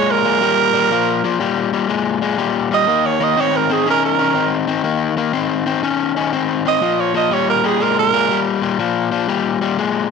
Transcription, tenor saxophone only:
0.00 0.13 C#5 medium
0.11 1.54 A#4 loud
2.74 3.08 D#5 medium
3.06 3.25 C#5 medium
3.23 3.42 D#5 medium
3.41 3.58 C#5 medium
3.56 3.74 A#4 medium
3.73 3.87 G#4 medium
3.90 4.04 A#4 medium
4.05 4.52 A#4 medium
6.68 7.02 D#5 medium
7.00 7.15 C#5 medium
7.17 7.35 D#5 medium
7.33 7.48 C#5 medium
7.50 7.68 A#4 medium
7.66 7.84 G#4 medium
7.82 7.97 A#4 medium
7.99 8.46 A#4 loud

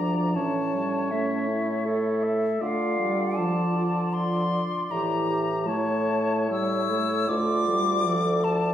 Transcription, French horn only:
0.00 0.37 F3 soft
0.36 0.76 E3 soft
0.74 1.13 G3 soft
1.12 2.61 A3 soft
2.62 2.99 A3 soft
3.00 3.40 G3 soft
3.38 4.64 F3 soft
4.91 5.69 E3 soft
5.67 6.50 A3 soft
6.51 6.92 G3 medium
6.90 7.28 A3 medium
7.29 7.66 A3 medium
7.68 8.07 G3 medium
8.06 8.74 F3 soft

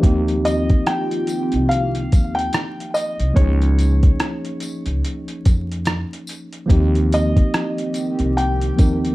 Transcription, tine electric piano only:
0.00 3.31 F3 medium
0.00 3.32 A#3 medium
0.00 3.32 C4 medium
0.04 3.33 D#4 medium
0.04 3.34 G4 medium
3.34 6.64 F3 medium
3.34 6.65 A#3 medium
3.34 6.66 C#4 medium
3.38 6.66 D#4 medium
3.38 6.67 G#4 medium
6.66 8.72 F3 medium
6.66 8.73 A#3 medium
6.66 8.74 C4 medium
6.71 8.74 D#4 medium
6.71 8.75 G4 medium
8.76 9.15 F3 medium
8.76 9.15 A#3 soft
8.76 9.15 C4 soft
8.76 9.15 D#4 soft
8.76 9.15 A#4 medium

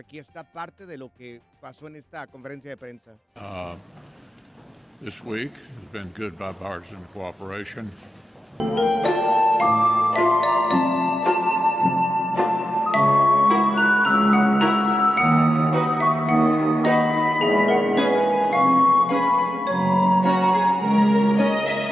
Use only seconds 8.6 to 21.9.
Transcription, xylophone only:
8.60 8.75 A4 medium
8.77 9.03 A#4 medium
9.05 9.57 D5 medium
9.60 10.12 F5 medium
10.16 10.42 E5 medium
10.43 10.69 D5 medium
10.71 12.62 D5 medium
12.94 13.73 E5 medium
13.78 14.04 A#5 medium
14.05 14.31 A#5 medium
14.33 14.59 F#5 medium
14.61 15.13 A#5 medium
15.17 15.97 F#5 medium
16.00 16.27 E5 medium
16.29 16.81 F#5 medium
16.85 17.37 D#5 medium
17.41 17.67 G#4 medium
17.68 17.95 A#4 medium
17.97 18.49 B4 medium
18.53 19.05 F5 medium
19.09 19.62 F5 medium
19.67 21.35 C#5 medium
21.67 21.92 E5 medium

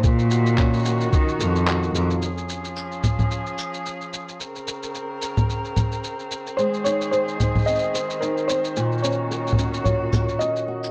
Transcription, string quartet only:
0.04 2.20 D#3 medium
0.04 2.20 A#3 medium
0.04 2.20 F#4 medium
2.21 4.38 F3 medium
2.21 4.38 C#4 medium
2.21 4.38 G#4 medium
4.40 6.56 C#3 medium
4.40 8.72 C4 medium
4.40 6.56 A#4 medium
6.59 10.90 D#3 medium
6.59 8.75 G#4 medium
8.76 10.90 A#2 medium
8.76 10.90 A#3 medium
8.76 10.90 F#4 medium

